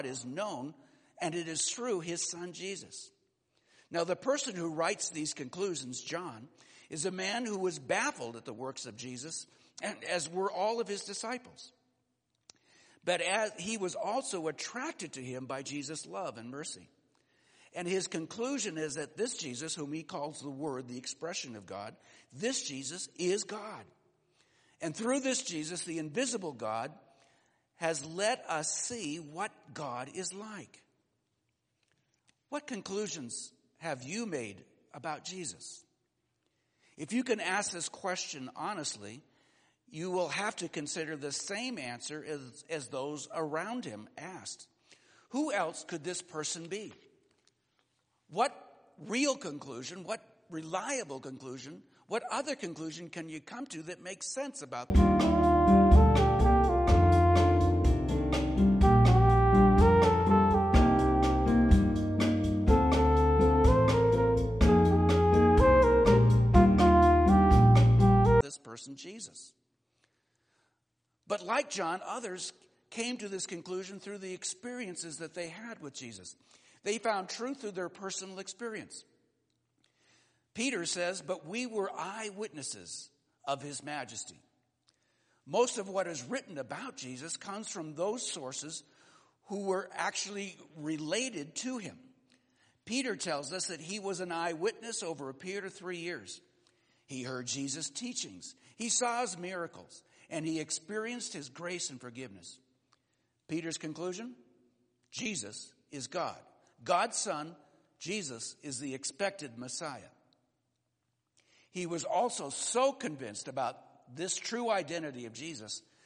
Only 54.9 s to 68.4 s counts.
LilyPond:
<<
  \new Staff \with { instrumentName = "Vibraphone" } { \time 4/4 \key ees \lydian \tempo 4 = 124 r8 d''16 f''16 g''8 d''2 r8 | r1 | r1 | r2 r8 ees''4. |
r1 | r1 | r1 | }
  \new Staff \with { instrumentName = "Flugelhorn" } { \time 4/4 \key ees \lydian f'8 f'4. a'8 g'8 g'8 f'8~ | f'2~ f'8 r4. | g'8 g'4. bes'8 a'8 a'8 g'8~ | g'2~ g'8 r4. |
a'8 a'4. c''8 bes'8 bes'8 r8 | aes'8 aes'4. c''8 bes'8 bes'8 r8 | f'8 f'4 g'4 r8 g'8 bes'8 | }
  \new Staff \with { instrumentName = "Nylon-string guitar" } { \time 4/4 \key ees \lydian << { <g d' f'>4. <g d' f'>4. <bes e' a'>8 r8 | <ees a d'>8 r8 <ees a d'>4. <ees a d'>4 <g d' f'>8~ | <g d' f'>4. <g d' f'>4. <g d' f'>8 r8 | <bes ees' f'>4. <bes ees' f'>4. <bes ees' f'>4 |
<a c' f'>4. <a c' f'>4. <a c' f'>8 r8 | <bes ees' aes'>4 r8 <bes ees' aes'>4. <aes d' g'>8 r8 | <g d' f'>4 r8 <g d' f'>4. <g d' f'>8 r8 | } \\ { ees2 bes,4 r4 | f,2 c2 | bes,2 f2 | c2 g2 |
d2 a,2 | f2 c4 r4 | ees2 bes,2 | } >> }
  \new Staff \with { instrumentName = "Upright bass" } { \clef bass \time 4/4 \key ees \lydian ees,2 d,4 c,4 | f,2 c,2 | bes,,2 f,2 | c,2 g,2 |
d,2 a,,2 | f,2 c,4 bes,,4 | ees,2 bes,,2 | }
  \new DrumStaff \with { instrumentName = "Drums" } \drummode { \time 4/4 <hh bd>8 <hh ss>8 hh8 <hh bd>8 <hh bd>8 <hh ss>8 hh8 <hh bd>8 | <hh bd ss>8 hh8 <hh ss>8 <hh bd>8 <hh bd>8 hh8 <hh ss>8 <hh bd>8 | <hh bd>8 <hh ss>8 hh8 <hh bd>8 <hh bd>8 <hh ss>8 hh8 <hh bd>8 | <hh bd ss>8 hh8 <hh ss>8 <hh bd>8 <hh bd>8 hh8 <hh ss>8 <hh bd>8 |
<hh bd>8 <hh ss>8 hh8 <hh bd>8 <hh bd>8 <hh ss>8 hh8 <hh bd>8 | <hh bd ss>8 hh8 <hh ss>8 <hh bd>8 <hh bd>8 hh8 <hh ss>8 <hh bd>8 | <hh bd>8 <hh ss>8 hh8 <hh bd>8 <hh bd>8 <hh ss>8 hh8 <hh bd>8 | }
>>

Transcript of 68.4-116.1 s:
this person, Jesus? But like John, others came to this conclusion through the experiences that they had with Jesus. They found truth through their personal experience. Peter says, but we were eyewitnesses of his majesty. Most of what is written about Jesus comes from those sources who were actually related to him. Peter tells us that he was an eyewitness over a period of three years. He heard Jesus' teachings. He saw his miracles and he experienced his grace and forgiveness. Peter's conclusion? Jesus is God. God's son, Jesus is the expected Messiah. He was also so convinced about this true identity of Jesus